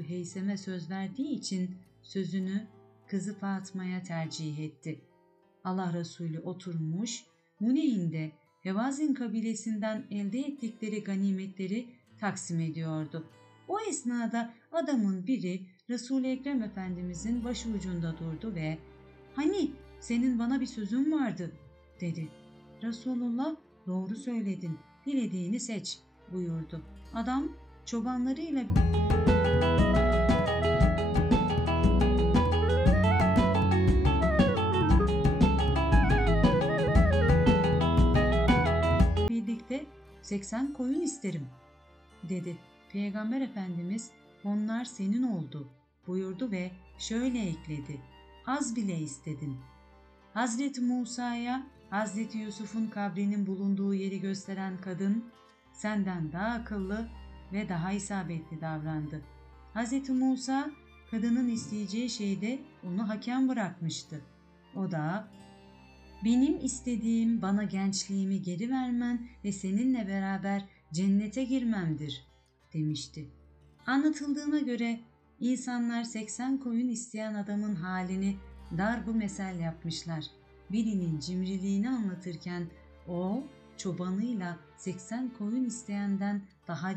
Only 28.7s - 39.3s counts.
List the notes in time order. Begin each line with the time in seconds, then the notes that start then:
28.76 E2 G#4, kick, closed hi-hat, high conga, low agogo
28.93 G#3 G#4, closed hi-hat, low conga
29.10 E2 E3 B3 A4, closed hi-hat, low conga, low agogo
29.26 E2 G#3 A4 B4, snare, closed hi-hat, high conga
29.44 B2 B3 G#4, closed hi-hat, low conga, low agogo
29.53 low conga
29.61 E4 G#4, closed hi-hat, low agogo
29.78 B1 E2 G#4 D#5, kick, closed hi-hat, high conga, low conga
29.94 G#3 G#4 E5, snare, closed hi-hat, low conga, low agogo
30.04 low conga
30.12 E3 B3 G#4, closed hi-hat
30.29 E2 B4, muted steel-string acoustic guitar stroke, snare, closed hi-hat, high conga, low agogo
30.39 low conga
30.46 B2 B3 G#4 D#5, closed hi-hat, low agogo
30.62 G#4 E5, closed hi-hat, low conga
30.74 low conga
30.80 E2 G#4, kick, closed hi-hat, high conga, low agogo
30.98 G#3 G#4, closed hi-hat, low conga
31.14 E2 E3 B3, closed hi-hat, low conga, low agogo
31.31 E2 G#3 A4, snare, closed hi-hat, high conga
31.48 B2 B3 G#4, closed hi-hat, low conga, low agogo
31.58 low conga
31.66 E4 G#4, closed hi-hat, low agogo
31.83 B1 E2 G#4, kick, closed hi-hat, high conga, low conga
32.00 G#3 G#4, closed hi-hat, low conga, low agogo
32.10 low conga
32.17 E3 B3 G#4, closed hi-hat
32.34 E2 B4, snare, closed hi-hat, high conga, low agogo
32.45 low conga
32.51 G#4, closed hi-hat, low agogo
32.62 A4
32.68 E2 G#4 B4, closed hi-hat, low conga
32.77 C5
32.86 F#2 E4 C#5, kick, closed hi-hat, high conga, low agogo
32.93 D#5
33.03 A3 A4 E5, closed hi-hat, low conga
33.11 F#5
33.20 F#2 F#3 C#4 E5, closed hi-hat, low conga, low agogo
33.36 F#2 A3 B4, snare, closed hi-hat, high conga
33.53 C#3 C#4 A4, closed hi-hat, low conga, low agogo
33.62 low conga
33.71 E4 F#4, closed hi-hat, low agogo
33.88 C#2 F#2 E4, kick, closed hi-hat, high conga, low conga
34.05 A3 A4, snare, closed hi-hat, low conga, low agogo
34.14 low conga
34.22 F#3 C#4 E5, muted clean electric guitar stroke, closed hi-hat
34.31 D#5
34.39 F#2 G#2 C#5, snare, closed hi-hat, high conga, low agogo
34.47 B4, low conga
34.55 A2 A4, closed hi-hat, low agogo
34.72 B2 F#4 A4, closed hi-hat, low conga
34.81 D#4, low conga
34.89 C#2 C#3 E3 G#3 C#4 E4, kick, closed hi-hat, high conga, low agogo
35.00 G#4
35.07 G#3 G#4, closed hi-hat
35.24 C#2 E3 C#4, closed hi-hat, low conga, low agogo
35.41 C#2 G#3 A4, snare, closed hi-hat, high conga
35.59 G#2 C#4 G#4, closed hi-hat, low agogo
35.68 low conga
35.76 E4, closed hi-hat, low agogo
35.84 low conga
35.92 G#1 C#3 E4 G#5, kick, closed hi-hat, high conga
36.01 F#5, low conga
36.09 G#3 G#4 G#5, snare, closed hi-hat, low conga, low agogo
36.18 F#5, low conga
36.27 E3 G#4 E5, closed hi-hat, low conga
36.35 D#5, low conga
36.43 C#2 B2 B4 C#5, snare, closed hi-hat, high conga, low agogo
36.52 B4, low conga
36.61 C#3 G#4 C#5, closed hi-hat, low agogo
36.69 D#5, low conga
36.78 D#3 G#4 C#5, closed hi-hat, low conga
36.84 B4, low conga
36.88 D#5
36.95 E2 E3 G#3 B3 G#4 E5, kick, closed hi-hat, high conga, low agogo
37.06 D#5
37.11 G#3 G#4 C#5, closed hi-hat, low conga
37.22 A#4
37.29 E2 E3 B3 B4, closed hi-hat, low conga, low agogo
37.46 E2 G#3 A4, snare, closed hi-hat, high conga
37.64 B2 B3 G#4, closed hi-hat, low conga, low agogo
37.73 low conga
37.81 E4 G#4, closed hi-hat, low agogo
37.97 B1 E2 G#4, kick, closed hi-hat, high conga, low conga
38.14 G#3 G#4 D#5, snare, closed hi-hat, low conga, low agogo
38.23 low conga
38.32 E3 B3 G#4 E5, closed hi-hat
38.48 E2 G#3 B4 F#5, snare, closed hi-hat, high conga, low agogo
38.56 low conga
38.65 B2 B3 G#4 E5, closed hi-hat, low agogo
38.83 E4 G#4, closed hi-hat, low conga
38.91 low conga
38.99 E2 G#4, kick, closed hi-hat, high conga, low agogo
39.17 G#3 G#4, closed hi-hat, low conga